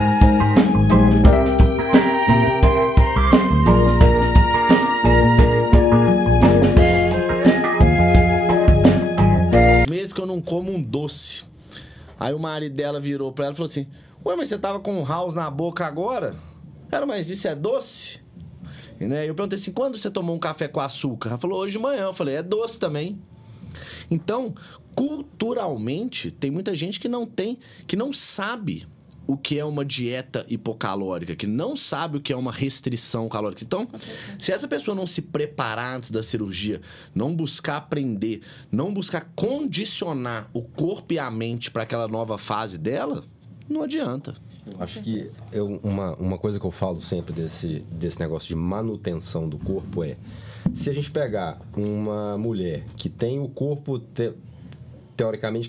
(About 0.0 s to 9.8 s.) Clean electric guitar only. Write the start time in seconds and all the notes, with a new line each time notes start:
0.22 muted clean electric guitar stroke
0.40 D#4 G4 C5
0.56 muted clean electric guitar stroke
0.75 muted clean electric guitar stroke
0.90 D#4 G4 C5
1.09 muted clean electric guitar stroke
1.25 C4 E4 A#4
1.44 muted clean electric guitar stroke
1.60 muted clean electric guitar stroke
1.79 C4 E4 A#4
1.94 C4 E4 A#4
2.13 muted clean electric guitar stroke
2.29 C4 E4 A#4
2.48 muted clean electric guitar stroke
2.63 C4 E4 A#4
2.98 muted clean electric guitar stroke
3.17 C4 E4 A#4
3.33 muted clean electric guitar stroke
3.51 muted clean electric guitar stroke
3.66 D4 G#4 A#4
3.86 muted clean electric guitar stroke
4.01 D4 G#4 A#4
4.20 muted clean electric guitar stroke
4.36 muted clean electric guitar stroke
4.54 D4 G#4 A#4
4.70 D4 G#4 A#4
4.89 muted clean electric guitar stroke
5.04 D4 G#4 A#4
5.23 muted clean electric guitar stroke
5.38 D4 G#4 A#4
5.73 muted clean electric guitar stroke
5.92 D4 G#4 A#4
6.07 muted clean electric guitar stroke
6.26 muted clean electric guitar stroke
6.42 D4 G#4 A#4
6.61 muted clean electric guitar stroke
6.77 C4 D#4 G#4
6.96 muted clean electric guitar stroke
7.11 muted clean electric guitar stroke
7.29 C4 D#4 A#4
7.45 muted clean electric guitar stroke
7.64 C4 D#4 G#4
7.80 muted clean electric guitar stroke
7.99 muted clean electric guitar stroke
8.34 muted clean electric guitar stroke
8.49 C4 D#4 G#4
8.68 muted clean electric guitar stroke
8.84 muted clean electric guitar stroke
9.02 muted clean electric guitar stroke
9.18 C4 D#4 G#4
9.37 muted clean electric guitar stroke
9.53 A#3 D4 G#4
9.72 muted clean electric guitar stroke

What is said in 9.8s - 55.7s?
meses que eu não como um doce. Aí o marido dela virou pra ela e falou assim, ué, mas você tava com um house na boca agora? Ela, mas isso é doce? E, né, eu perguntei assim, quando você tomou um café com açúcar? Ela falou, hoje de manhã. Eu falei, é doce também. Então, culturalmente, tem muita gente que não tem, que não sabe o que é uma dieta hipocalórica, que não sabe o que é uma restrição calórica. Então, se essa pessoa não se preparar antes da cirurgia, não buscar aprender, não buscar condicionar o corpo e a mente para aquela nova fase dela, não adianta. Acho que eu, uma, uma coisa que eu falo sempre desse, desse negócio de manutenção do corpo é: se a gente pegar uma mulher que tem o corpo, te- teoricamente,